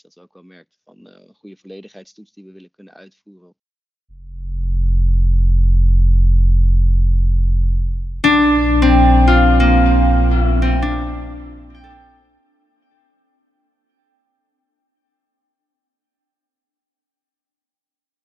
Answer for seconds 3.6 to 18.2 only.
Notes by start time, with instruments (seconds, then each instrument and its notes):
4.08 sub bass F1
8.23 sub bass A#1, harp D4
8.82 harp C4
9.27 harp F4
9.60 harp A#3
10.62 harp C4
10.82 harp D4
11.75 harp G5
11.84 harp A4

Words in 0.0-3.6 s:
Dat we ook wel merkten van een goede volledigheidstoets die we willen kunnen uitvoeren op